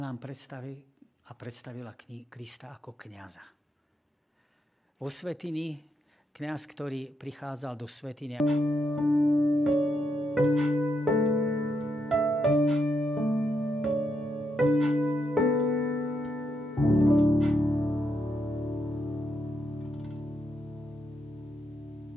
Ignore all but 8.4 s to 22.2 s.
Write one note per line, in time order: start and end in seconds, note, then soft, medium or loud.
8.40 10.35 D3 soft
8.40 9.68 D5 medium
8.98 11.21 D4 soft
9.66 10.38 C#5 medium
10.37 12.42 D3 soft
10.37 11.07 B4 medium
11.07 12.46 A3 soft
11.07 11.76 A4 medium
12.11 12.46 E5 medium
12.44 14.57 D3 soft
12.44 13.86 D5 medium
13.17 15.56 A3 soft
13.84 14.59 C#5 medium
14.59 17.08 D3 soft
14.59 15.38 B4 medium
15.37 17.12 B3 soft
15.37 16.21 A4 medium
16.77 19.77 D2 soft
16.82 19.82 A2 soft
16.89 19.89 F#3 soft
16.95 19.94 A3 soft
17.00 20.00 D4 soft
17.07 20.06 E4 soft
17.07 20.10 D5 soft